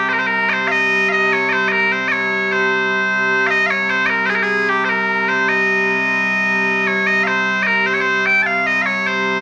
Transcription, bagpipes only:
0.09 0.19 A#4 medium
0.09 0.13 C5 medium
0.19 0.27 C5 medium
0.27 0.49 A#4 medium
0.49 0.67 C5 medium
0.49 0.53 D#5 medium
0.67 0.72 F5 medium
0.71 1.09 D#5 medium
1.09 1.33 D#5 medium
1.09 1.12 F5 medium
1.33 1.49 C#5 medium
1.49 1.68 C5 medium
1.49 1.52 D#5 medium
1.68 1.72 D#5 medium
1.72 1.92 A#4 medium
1.92 2.08 C5 medium
2.08 2.52 C#5 medium
2.08 2.12 D#5 medium
2.52 3.47 C5 medium
3.47 3.66 D#5 loud
3.47 3.50 F5 loud
3.66 3.70 F5 medium
3.70 3.90 C#5 medium
3.90 4.06 C5 medium
4.06 4.26 A#4 medium
4.06 4.10 D#5 medium
4.26 4.35 G#4 medium
4.26 4.30 C5 medium
4.35 4.43 A#4 medium
4.43 4.69 G#4 medium
4.69 4.85 G4 medium
4.85 4.89 C5 medium
4.89 5.29 A#4 medium
5.29 5.48 C5 medium
5.48 6.87 D#5 medium
6.87 7.07 C#5 medium
7.07 7.23 D#5 medium
7.23 7.62 C5 medium
7.23 7.27 F5 medium
7.62 7.67 D#5 medium
7.67 7.86 A#4 medium
7.86 7.93 C5 medium
7.93 8.00 C#5 medium
8.00 8.26 C5 medium
8.26 8.42 G5 medium
8.42 8.67 F5 medium
8.42 8.46 A5 medium
8.66 8.82 D#5 medium
8.82 9.07 C#5 medium
8.82 8.86 F5 medium
9.07 9.41 C5 medium

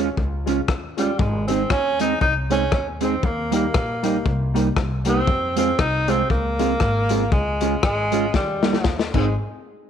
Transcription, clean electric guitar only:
0.17 muted clean electric guitar stroke soft
0.47 0.59 G#3 medium
0.47 0.60 C#4 medium
0.47 0.60 F4 medium
0.98 1.10 G#3 medium
0.98 1.11 C#4 medium
0.98 1.11 F4 medium
1.50 1.61 G#3 medium
1.50 1.62 C4 medium
1.50 1.62 D#4 medium
2.00 2.12 G#3 medium
2.00 2.13 C4 medium
2.00 2.13 D#4 loud
2.22 muted clean electric guitar stroke soft
2.50 2.63 G#3 medium
2.50 2.63 C4 medium
2.50 2.64 D#4 medium
3.01 3.14 G#3 medium
3.01 3.14 C4 medium
3.01 3.15 D#4 medium
3.51 3.64 G3 medium
3.51 3.65 A#3 medium
3.51 3.66 D#4 loud
4.03 4.16 G3 medium
4.03 4.17 A#3 medium
4.03 4.17 D#4 loud
4.25 muted clean electric guitar stroke soft
4.55 4.67 G3 medium
4.55 4.68 A#3 medium
4.55 4.68 D#4 medium
5.06 5.18 G3 medium
5.06 5.19 A#3 medium
5.06 5.20 D#4 medium
5.56 5.69 G#3 medium
5.56 5.70 C4 medium
5.56 5.70 F4 medium
6.08 6.21 G#3 medium
6.08 6.21 C4 medium
6.08 6.21 F4 medium
6.30 muted clean electric guitar stroke soft
6.59 6.72 G#3 medium
6.59 6.72 C4 medium
6.59 6.73 F4 medium
7.10 7.23 G#3 medium
7.10 7.23 C4 medium
7.10 7.24 F4 medium
7.62 7.74 G#3 medium
7.62 7.74 C#4 medium
7.62 7.75 F4 medium
8.12 8.25 G#3 medium
8.12 8.25 C#4 loud
8.12 8.25 F4 loud
8.34 muted clean electric guitar stroke soft
8.63 8.76 G3 medium
8.63 8.76 A#3 medium
8.63 8.77 D#4 medium
9.14 9.27 G#3 medium
9.14 9.28 C4 medium
9.14 9.28 D#4 medium

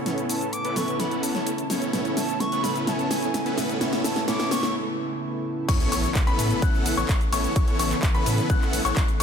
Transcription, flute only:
0.29 0.54 A5 loud
0.53 0.78 D6 loud
0.76 1.01 C#6 loud
1.00 1.25 B5 loud
1.23 1.70 A5 medium
2.17 2.42 A5 loud
2.40 2.65 C#6 loud
2.64 2.87 B5 loud
2.87 2.95 A5 loud
2.93 3.01 G#5 medium
2.99 3.12 A5 loud
3.11 3.58 G#5 medium
4.04 4.26 A5 loud
4.28 4.53 D6 loud
4.51 4.75 C#6 loud

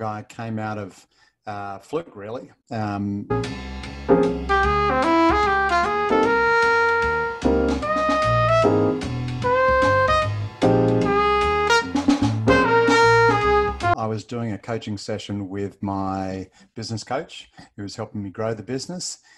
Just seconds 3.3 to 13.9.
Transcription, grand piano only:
4.09 4.22 F3 medium
4.09 4.22 A#3 medium
4.09 4.22 C4 medium
4.09 4.22 C#4 medium
4.09 4.23 G#4 medium
6.10 6.22 G3 medium
6.10 6.22 A#3 medium
6.10 6.22 C4 medium
6.10 6.22 D#4 medium
6.10 6.22 A#4 medium
7.44 7.67 G3 medium
7.44 7.67 A#3 medium
7.44 7.67 C4 medium
7.44 7.67 D#4 medium
7.44 7.68 A#4 medium
8.64 8.87 E3 medium
8.64 8.87 A#3 medium
8.64 8.87 C4 medium
8.64 8.87 D#4 medium
8.64 8.87 G#4 medium
10.62 11.02 F3 medium
10.62 11.02 G#3 medium
10.62 11.02 C4 medium
10.62 11.02 D#4 medium
10.62 11.02 G4 medium
12.47 12.60 F3 medium
12.47 12.60 A#3 medium
12.47 12.60 C4 medium
12.47 12.60 C#4 medium
12.47 12.60 G#4 medium

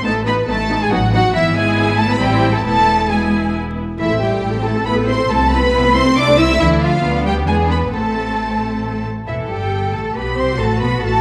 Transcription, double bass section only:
0.04 0.42 A1 medium
0.48 0.86 A1 medium
0.91 1.29 A1 medium
1.33 2.17 G#1 medium
2.21 2.65 A1 medium
2.65 3.77 E1 medium
3.99 4.38 A1 medium
4.43 4.82 A1 medium
4.86 5.25 A1 medium
5.30 5.68 C2 medium
5.74 6.12 C2 medium
6.17 6.55 C2 medium
6.61 7.00 D2 medium
7.03 7.46 D2 medium
7.47 7.92 E2 medium
7.92 9.04 A1 soft
9.27 9.48 E1 soft
9.49 9.93 G1 soft
9.94 10.16 A1 soft
10.16 10.37 B1 medium
10.38 10.59 C2 medium
10.60 10.81 A1 medium
10.81 11.02 B1 medium
11.03 11.20 A1 medium

